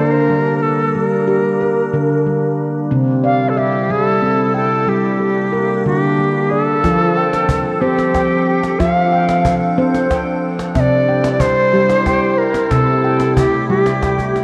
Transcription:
Already playing: D3 G3 A#3 D4 G4 A#4
0.30 G3
0.62 A4
0.94 G3 A4
1.05 A#4
1.28 G4
1.61 A#4
1.93 D3 A#4
2.26 G3
2.91 C3 G3 C4 E4
3.24 D5 F5
3.49 A4
3.57 G4 E5
3.90 G3 G#4
4.02 A4
4.22 C4
4.54 A4 G5
4.87 G3 A#3 D4 G4
5.20 A4
5.53 A#4
5.86 D3 A#3 F#4
5.99 G4
6.19 G3
6.50 G#4 D5
6.63 A4
6.84 F3 C4 F4 A4, cajon bass, cajon slap
7.17 G5
7.33 cajon slap
7.49 cajon bass
7.81 C4 G4 C5
7.99 cajon slap
8.14 G5, cajon bass, cajon slap
8.31 cajon slap
8.63 cajon slap
8.79 F3 D4 F4 E5, cajon bass, cajon slap
8.92 F5
9.13 G5
9.29 cajon slap
9.45 cajon bass
9.78 C4 C5
9.94 cajon slap
10.11 G5, cajon bass, cajon slap
10.27 cajon slap
10.59 cajon slap
10.75 C3 G3 C4 E4 E5, cajon bass, cajon slap
10.80 D5
11.09 G5
11.24 cajon slap
11.40 C5, cajon bass
11.74 G3 G4
11.90 cajon slap
12.06 G5, cajon bass, cajon slap
12.22 cajon slap
12.38 A#4
12.54 cajon slap
12.70 C3 A3 C4 A4, cajon bass, cajon slap
13.04 G5
13.20 cajon slap
13.37 G4, cajon bass
13.69 G3 G4, cajon slap
13.86 cajon slap
14.02 G5, cajon bass, cajon slap
14.19 cajon bass
14.36 cajon slap

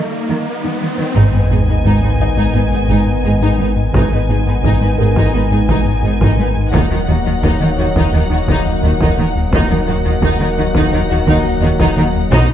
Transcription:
Already playing: G3 A#3 D#4 D#5, riser
0.29 D#3
0.64 D#3 D#4
0.81 D#3
0.98 D#3 G3
1.14 G#1 G#2 D#3 G#3 B3 D#4 D#5 G#5, taiko, sub drop
1.32 G#2 B3 D#4 B4
1.50 G#1 G#2 B3 D#4 G#4
1.67 G#2 B3 D#4 B4
1.84 G#1 G#2 G#3 D#4
2.02 G#2 G#3 D#4 B4
2.19 G#1 G#2 D#4 G#4 D#5
2.37 G#2 G#3 D#4
2.54 G#1 G#2 B3 D#4 B4
2.72 G#2 D#4 G#4
2.88 G#1 G#2 G#3 D#4
3.06 G#2
3.24 G#1 G#2 D#4 G#4
3.41 G#2 G#3 D#4
3.59 G#1 G#2 G#3 D#4 B4
3.76 G#2
3.93 G#1 G#2 D#3 G#3 B3 D#4 B4 D#5 G#5, taiko
4.11 G#2 B3 D#4 B4
4.29 G#1 G#2 B3 D#4 G#4
4.46 G#2 B3 D#4 B4
4.63 G#1 G#2 G#3 D#4, taiko
4.81 G#2 G#3 D#4 B4
4.98 G#1 G#2 D#4 G#4 A#4
5.16 G#2 G#3 D#4, taiko
5.33 G#1 G#2 B3 D#4 B4
5.51 G#2 D#4 G#4
5.68 G#1 G#2 G#3 D#4, taiko
5.85 G#2
6.03 G#1 G#2 D#4 G#4
6.21 G#2 G#3 D#4, taiko
6.37 G#1 G#2 G#3 D#4 B4
6.56 G#2
6.72 D#1 D#2 D#3 F#3 A#3 D#4 D#5 F#5, taiko
6.90 D#2 D#3 F#3 D#4 A#4
7.08 D#2 D#3 F#3 D#4 F#4
7.24 D#2 D#3 F#3 D#4 A#4
7.42 D#2 D#3 D#4, taiko
7.60 D#3 A#3 D#4 A#4
7.77 D#2 D#3 D#4 F#4 C#5
7.95 D#2 D#3 D#4, taiko
8.13 D#2 D#3 F#3 D#4 A#4
8.30 D#2 D#3 D#4 F#4
8.47 D#2 D#3 D#4, taiko
8.66 D#2
8.83 D#2 D#3 D#4 F#4
9.01 D#2 D#3 D#4, taiko
9.17 D#2 D#3 A#3 D#4 A#4
9.36 D#2
9.51 D#1 D#2 D#3 F#3 A#3 D#4 D#5 F#5, taiko
9.70 D#2 D#3 F#3 D#4 A#4
9.87 D#2 D#3 F#3 D#4 F#4
10.05 D#2 D#3 F#3 D#4 A#4
10.22 D#2 D#3 D#4, taiko
10.40 D#3 A#3 D#4 A#4
10.57 D#2 D#3 D#4 F#4
10.75 D#2 D#3 D#4, taiko
10.91 D#2 D#3 F#3 D#4 A#4
11.10 D#2 D#3 D#4 F#4
11.27 D#2 D#3 D#4, taiko
11.45 D#2
11.62 D#2 D#3 D#4 F#4
11.79 D#2 D#3 D#4, taiko
11.96 D#2 D#3 A#3 D#4 A#4
12.16 D#2
12.31 B1 B2 F#3 B3 D#4 B4 F#5, taiko
12.49 B2 D#4 B4

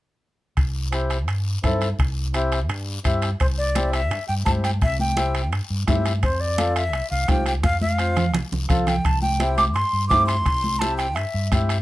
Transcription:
0.57 C2, bombo low, bombo rim, high timbale, long guiro
0.92 C4 E4 G4, bombo rim, high timbale, short guiro
1.10 bombo rim, high timbale, short guiro
1.28 G2, bombo rim, high timbale, long guiro
1.63 G2 C4 E4 A4, bombo low, bombo rim, high timbale, low timbale, short guiro
1.81 bombo rim, high timbale, short guiro
1.99 C2, bombo low, bombo rim, high timbale, long guiro
2.34 C4 E4 G4, bombo rim, high timbale, short guiro
2.52 bombo rim, high timbale, short guiro
2.69 G2, bombo rim, high timbale, long guiro
3.04 G2 C4 E4 G4, bombo low, bombo rim, high timbale, short guiro
3.22 bombo rim, high timbale, short guiro
3.40 C2 C5, bombo low, bombo rim, high conga, high timbale, long guiro
3.58 D5
3.75 C4 E4 G4, bombo rim, high conga, high timbale, short guiro
3.93 E5, bombo rim, high timbale, short guiro
4.11 G2, bombo rim, high conga, high timbale, long guiro
4.28 G2 G5
4.45 G2 C4 E4 G4 A5, bombo low, bombo rim, high conga, high timbale, short guiro
4.64 G5, bombo rim, high timbale, short guiro
4.81 C2 E5, bombo low, bombo rim, high conga, high timbale, long guiro
4.99 G5, high conga
5.16 C4 E4 G4, bombo rim, high conga, high timbale, short guiro
5.35 bombo rim, high timbale, short guiro
5.52 G2, bombo rim, high conga, high timbale, long guiro
5.70 G2
5.88 G2 C4 E4 G4, bombo low, bombo rim, high conga, high timbale, low timbale, short guiro
6.06 bombo rim, high timbale, short guiro
6.23 F2 C5, bombo low, bombo rim, high conga, high timbale, long guiro
6.40 D5
6.58 C4 F4 A4, bombo rim, high conga, high timbale, short guiro
6.76 E5, bombo rim, high timbale, short guiro
6.93 C2, bombo rim, high conga, high timbale, long guiro
7.10 C2 F5
7.28 C2 C4 F4 G4 G5, bombo low, bombo rim, high conga, high timbale, low timbale, short guiro
7.46 G5, bombo rim, high timbale, short guiro
7.63 F2 F5, bombo low, bombo rim, high conga, high timbale, long guiro
7.81 F5, high conga
7.98 C4 F4 C5, bombo rim, high timbale, short guiro
8.16 bombo rim, low conga, high timbale, short guiro
8.34 C2, bombo rim, low conga, high timbale, long guiro
8.52 C2, low conga
8.69 C2 C4 F4 A4, bombo low, bombo rim, low conga, high timbale, short guiro
8.87 G5, bombo rim, low conga, high timbale, short guiro
9.05 C2 A5, bombo low, bombo rim, high conga, high timbale, long guiro
9.22 G5, high conga
9.40 C4 E4 G4, bombo rim, high conga, high timbale, short guiro
9.58 D6, bombo rim, high conga, high timbale, short guiro
9.74 G2 C6, bombo rim, high conga, high timbale, long guiro
9.93 G2
10.09 G2 C4 E4 G4 D6, bombo low, bombo rim, high conga, high timbale, low timbale, short guiro
10.26 C6, bombo rim, high timbale, short guiro
10.46 C2, bombo low, bombo rim, high conga, high timbale, long guiro
10.64 high conga
10.79 C4 E4 G4 A5, bombo rim, high conga, high timbale, short guiro
10.97 G5, bombo rim, high timbale, short guiro
11.15 G2 E5, bombo rim, high conga, high timbale, long guiro
11.34 G2
11.52 G2 C4 E4 G4, bombo low, bombo rim, high conga, high timbale, short guiro
11.69 bombo rim, high timbale, short guiro

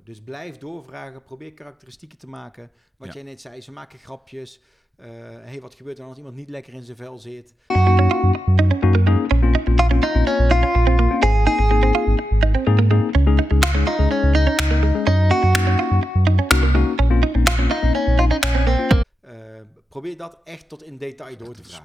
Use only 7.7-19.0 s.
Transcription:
Already playing: F#4
7.75 F#2, muted clean electric guitar stroke
7.87 A#3 C#4 D#4 F#4, muted clean electric guitar stroke
7.99 C#4
8.11 F4
8.23 F#2
8.35 muted clean electric guitar stroke
8.47 F#2
8.59 D#4
8.71 C#4
8.82 F#2 A#3 C#4 D#4 F#4, muted clean electric guitar stroke
8.95 A#3
9.07 G#3 A#3 C#4 D#4 G#4
9.31 A#1 C#4
9.43 A#3 C4 C#4 F4
9.55 D#4
9.67 A#1 A#3 C4 C#4 F4, muted clean electric guitar stroke
9.79 F4, muted clean electric guitar stroke
9.91 A#3 C4 C#4 F4
10.03 D#4 F4
10.15 A#1 A#3 C4 C#4 F4
10.27 C#4, muted clean electric guitar stroke
10.39 A#1
10.51 D#4 F4
10.63 C#4
10.75 A#1, muted clean electric guitar stroke
10.87 C4
10.99 A#3
11.10 A#3 C4 C#4 F4
11.23 G#1 C4 G#4
11.47 A#3 C4 D#4 G#4
11.59 G#1, muted clean electric guitar stroke
11.71 A#3 C4 D#4 G#4, muted clean electric guitar stroke
11.83 C4
11.95 F4
12.07 G#1
12.19 muted clean electric guitar stroke
12.31 G#1
12.43 D#4
12.55 C4
12.67 G#2 A#3 C4 D#4 G#4, muted clean electric guitar stroke
12.79 A#3
12.91 G#3 A#3 C4 D#4 G#4
13.15 C#2 C#4
13.27 G#3 C#4 D#4 G#4
13.39 D#4
13.50 C#2 G#3 C#4 D#4 G#4, muted clean electric guitar stroke
13.63 F4, finger snap, muted clean electric guitar stroke
13.74 G#3 C#4 D#4 G#4
13.87 D#4 F4
13.99 C#2 G#3 C#4 D#4 G#4
14.11 C#4, muted clean electric guitar stroke
14.23 C#2
14.35 D#4
14.47 C#4
14.59 C#2, finger snap, muted clean electric guitar stroke
14.71 A#3
14.83 G#3
14.95 G#3 C#4 D#4 G#4
15.07 F#2 C#4 D#4
15.31 A#3 C#4 D#4 F#4
15.43 F#2, muted clean electric guitar stroke
15.55 A#3 C#4 D#4 F#4, finger snap, muted clean electric guitar stroke
15.67 C#4
15.79 F4
15.91 F#2
16.03 muted clean electric guitar stroke
16.15 F#2
16.27 D#4
16.39 C#4
16.50 C2 A#3 C#4 D#4 F#4, finger snap, muted clean electric guitar stroke
16.63 A#3
16.74 G#3 A#3 C#4 D#4 F#4
16.99 A#1 C#4
17.10 A#3 C4 C#4 F4
17.23 D#4
17.35 A#1 A#3 C4 C#4 D#4, muted clean electric guitar stroke
17.47 F4, finger snap, muted clean electric guitar stroke
17.58 A#3 C4 C#4 F4
17.71 D#4 F4
17.82 A#1 A#3 C4 C#4 D#4
17.95 C#4, muted clean electric guitar stroke
18.07 A#1
18.19 D#4 F4
18.31 C#4 D#4
18.43 A#1 C#4, finger snap, muted clean electric guitar stroke
18.55 C4
18.67 A#3 C4
18.78 A#3 C4 C#4 F4
18.91 G#1 A#3 C4, kick

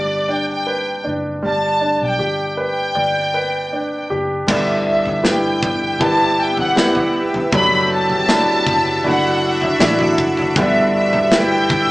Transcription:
Already playing: G1 G3 D4 B4 D5
0.28 D4
0.33 G5
0.51 G5
0.67 B4
1.04 F#1 D4
1.43 G1 G3 A5
1.81 D4
2.02 B1 G5
2.19 G1 G4
2.57 B4
2.63 G5
2.95 G1 D5
3.34 B4
3.73 D4
4.10 F#1 G4
4.46 G1 G2 D3 E3 G3 B3 G4 E5, kick, floor tom, crash
4.50 E4
4.88 E5
5.05 G1, floor tom
5.23 E4 G4 B4 G5, snare
5.62 G1, kick, floor tom
6.00 G1 E3 G3 B3 E4 G4 B4 A5, kick, floor tom
6.41 G5
6.57 F#5, floor tom
6.76 E3 G3 B3 E4 G4 B4, snare
6.95 floor tom
7.34 floor tom
7.52 F#1 F#3 A3 D4 E4 F#4 B5, kick, floor tom
7.94 A5
8.10 floor tom
8.28 F#3 A3 D4 E4 F#4, snare
8.66 F#1, kick, floor tom
9.04 F#1 F#3 A3 D4 E4 F#4 F#5, floor tom
9.62 E5, floor tom
9.79 A1 F#3 A3 D4 E4 F#4, snare
9.99 floor tom
10.18 F#1, kick
10.37 floor tom
10.55 G1 G2 D3 E3 G3 B3 E4 G4 E5, kick, floor tom
10.96 E5
11.12 G1, floor tom
11.32 E4 G4 B4 G5, snare
11.69 G1, kick, floor tom

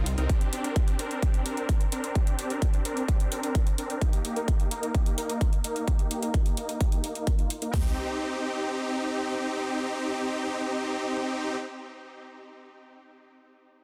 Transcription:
Already playing: C2
0.06 closed hi-hat
0.18 C2 C4 D#4 A#4, closed hi-hat
0.29 C4 D4 G4, kick, closed hi-hat
0.41 closed hi-hat
0.53 C4 D4 G4, closed hi-hat
0.64 C4 D4 A#4, closed hi-hat
0.76 C4 D4 G4, kick, closed hi-hat
0.88 closed hi-hat
0.99 C4 D4 A#4, closed hi-hat
1.11 closed hi-hat
1.22 C4 G4, kick, closed hi-hat
1.34 closed hi-hat
1.46 C4 D4 A#4, closed hi-hat
1.57 C4 D4 A#4, closed hi-hat
1.69 C4 D4 A#4, kick, closed hi-hat
1.81 closed hi-hat
1.92 C4 D4 A#4, closed hi-hat
2.04 closed hi-hat
2.15 C4 D4 G4, kick, closed hi-hat
2.27 closed hi-hat
2.39 C4 D4 G4, closed hi-hat
2.50 C4 D4 A#4, closed hi-hat
2.62 C4 D4, kick, closed hi-hat
2.74 closed hi-hat
2.85 C4 D4 A#4, closed hi-hat
2.97 closed hi-hat
3.08 C4 G4, kick, closed hi-hat
3.20 closed hi-hat
3.32 C4 D4 A#4, closed hi-hat
3.43 C4 D4 A#4, closed hi-hat
3.55 C4 D4 A#4, kick, closed hi-hat
3.67 closed hi-hat
3.78 C4 D4 A#4, closed hi-hat
3.90 closed hi-hat
4.01 A#3 D#4 G4, kick, closed hi-hat
4.13 closed hi-hat
4.25 A#3 D#4 G4, closed hi-hat
4.36 A#3 D#4 A#4, closed hi-hat
4.48 A#3 D#4 G4, kick, closed hi-hat
4.60 closed hi-hat
4.71 A#3 D#4 A#4, closed hi-hat
4.83 closed hi-hat
4.95 A#3 D#4 G4, kick, closed hi-hat
5.06 closed hi-hat
5.18 A#3 D#4 A#4, closed hi-hat
5.29 A#3 D#4 A#4, closed hi-hat
5.41 A#3 D#4, kick, closed hi-hat
5.53 closed hi-hat
5.64 A#3 D#4 A#4, closed hi-hat
5.76 closed hi-hat
5.88 G4, kick, closed hi-hat
5.99 closed hi-hat
6.11 A#3 D#4 G4, closed hi-hat
6.22 A#3 D#4 A#4, closed hi-hat
6.34 kick, closed hi-hat
6.46 closed hi-hat
6.57 A#3 D#4 A#4, closed hi-hat
6.69 closed hi-hat
6.81 G4, kick, closed hi-hat
6.92 closed hi-hat
7.04 A#3 D#4 A#4, closed hi-hat
7.15 A#3 D#4 A#4, closed hi-hat
7.27 kick, closed hi-hat
7.39 A#3 D#4 F4, closed hi-hat
7.50 closed hi-hat
7.62 A#3 D#4 A#4, closed hi-hat
7.74 C4 D#4 G4, kick, floor tom, open hi-hat

